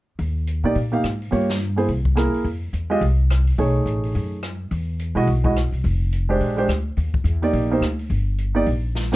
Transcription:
0.19 upright bass D#2, kick, open hi-hat
0.47 closed hi-hat
0.64 upright bass A#2, grand piano A#3 D#4 G4 D5
0.75 upright bass A#2, kick, open hi-hat
0.92 grand piano A#3 D#4 G4 F5
1.04 upright bass G#2, cross-stick, closed hi-hat
1.22 open hi-hat
1.31 upright bass G2, grand piano A#3 F4 G4 C#5, kick, open hi-hat
1.49 snare
1.61 closed hi-hat
1.76 grand piano A#3 E4 G#4 C5, open hi-hat
1.89 upright bass C2, kick, open hi-hat
2.05 kick
2.15 grand piano A#3 E4 G#4 A#4, cross-stick, closed hi-hat
2.34 muted upright bass stroke, open hi-hat
2.44 upright bass F2, kick, open hi-hat
2.73 upright bass E2, closed hi-hat
2.90 grand piano G#3 F4 G4 D#5
3.01 upright bass C2, kick, open hi-hat
3.30 cross-stick, closed hi-hat
3.47 open hi-hat
3.58 upright bass B1, grand piano A3 D#4 G#4 C#5, kick, open hi-hat
3.86 upright bass A1, closed hi-hat
4.03 open hi-hat
4.15 upright bass F#2, kick, open hi-hat
4.43 cross-stick, closed hi-hat
4.71 upright bass E2, kick, open hi-hat
4.99 closed hi-hat
5.15 upright bass B2, grand piano G#3 E4 F#4 D#5, open hi-hat
5.27 upright bass B1, kick, open hi-hat
5.44 grand piano G#3 E4 F#4 D#5, kick
5.56 cross-stick, closed hi-hat
5.72 upright bass C2, open hi-hat
5.84 upright bass F1, kick, open hi-hat
6.13 closed hi-hat
6.29 grand piano G#3 D4 G4 C5
6.41 upright bass A#1, kick, open hi-hat
6.57 grand piano G#3 D4 G4 C5
6.68 upright bass D2, cross-stick, closed hi-hat
6.97 upright bass D#2, kick, open hi-hat
7.14 kick
7.24 upright bass E2, closed hi-hat
7.42 grand piano A#3 D#4 G4 D5, open hi-hat
7.53 upright bass A#1, kick, open hi-hat
7.71 grand piano A#3 D#4 G4 C5
7.80 upright bass D2, cross-stick, closed hi-hat
7.99 open hi-hat
8.10 upright bass G1, kick, open hi-hat
8.38 closed hi-hat
8.55 grand piano A#3 D#4 G4 D5
8.66 upright bass A#1, kick, open hi-hat
8.95 snare
9.12 grand piano A#3

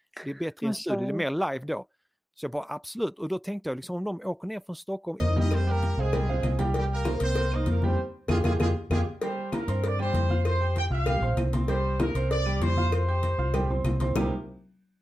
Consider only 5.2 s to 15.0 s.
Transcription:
Already playing: grand piano A#3 A#4 C5, horn section D#4 D#5
5.20 fingered electric bass F2, cowbell, high conga
5.36 grand piano G3 G4 G5, horn section D#4 D#5, high conga
5.51 horn section C4 C5, cowbell, claves
5.67 grand piano G3 G4 G5, horn section A#3 A#4, high conga
5.82 cowbell, high conga
5.97 fingered electric bass C2, horn section G#3 G#4, grand piano C4 C5 F5
6.13 grand piano G3 G4 G5, cowbell, high conga, low conga, claves
6.29 grand piano C4 C5 F5, high conga, low conga
6.43 fingered electric bass C2, cowbell, high conga, claves
6.59 grand piano G3 G4 G5, cowbell, high conga
6.74 grand piano G3 G4 G5, horn section G3 G4, cowbell
6.89 horn section A#3 A#4, high conga
7.05 grand piano A#3 A#4 C5, cowbell, high conga, claves
7.20 fingered electric bass C2, horn section C4 C5, cowbell, high conga
7.35 grand piano A#3 A#4 C5, cowbell, high conga
7.51 grand piano A#3 A#4 C5, horn section D#4 D#5, high conga, claves
7.66 fingered electric bass F2, horn section A#3 A#4, cowbell, high conga
7.82 grand piano G3 G4 G5, horn section C4 C5, high conga
8.28 fingered electric bass F2, horn section G#3 F4 G4 G#4, grand piano F4 G4 G#4, cowbell, high conga, claves
8.44 fingered electric bass F2, horn section G#3 F4 G4 G#4, grand piano F4 G4 G#4, cowbell, high conga, claves
8.59 fingered electric bass F2, horn section G#3 F4 G4 G#4, grand piano F4 G4 G#4, cowbell, high conga, claves
8.90 fingered electric bass F2, horn section G#3 F4 G4 G#4, grand piano F4 G4 G#4, cowbell, high conga, claves
9.21 grand piano G3 G4 G5, trumpet section C5, cowbell, high conga
9.37 high conga
9.52 grand piano A#3 A#4 A#5, trumpet section A#4, cowbell, high conga, claves
9.68 fingered electric bass G2, grand piano C4 C5 C6, cowbell, high conga
9.83 trumpet section D5, cowbell, high conga
9.98 grand piano G3 G4 G5, trumpet section C5, high conga, claves
10.13 fingered electric bass F2, cowbell, high conga
10.30 grand piano F4 F5 F6, high conga
10.45 trumpet section C5, cowbell, high conga, claves
10.61 grand piano G4 G5 G6, high conga
10.76 trumpet section G5, cowbell, high conga
10.90 fingered electric bass C2, grand piano F4 F5 F6, trumpet section F5, high conga
11.06 grand piano G3 G4 G5, cowbell, high conga, low conga, claves
11.21 fingered electric bass A#1, grand piano C4 C5 C6, high conga, low conga
11.37 fingered electric bass C2, cowbell, high conga, claves
11.53 grand piano C4 C5 C6, cowbell, high conga
11.68 grand piano G3 G4 G5, trumpet section C5, cowbell, high conga
11.84 high conga
12.00 grand piano A#3 A#4 A#5, trumpet section A#4, cowbell, high conga, claves
12.15 fingered electric bass C2, grand piano C4 C5 C6, cowbell
12.31 trumpet section D5, cowbell, high conga
12.46 grand piano G3 G4 G5, high conga, claves
12.60 fingered electric bass F2, trumpet section C5, cowbell, high conga
12.76 grand piano F4 F5 F6, high conga
12.92 trumpet section C5, cowbell, high conga, claves
13.08 grand piano G4 G5 G6, high conga
13.23 cowbell, high conga
13.38 fingered electric bass C2, grand piano F4 F5 F6, high conga
13.54 grand piano G3 G4 G5, cowbell, high conga, low conga, claves
13.69 grand piano C4 C5 C6, high conga, low conga
13.84 fingered electric bass C2, cowbell, high conga, claves
14.00 grand piano C4 C5 C6, cowbell, high conga
14.15 fingered electric bass C2, grand piano C3 G3 A#3 C4 D#4 G4, low bongo, low conga, claves

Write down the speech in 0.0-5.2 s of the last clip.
Det är bättre i en studio, det är mer live då. Så jag bara absolut, och då tänkte jag liksom om de åker ner från Stockholm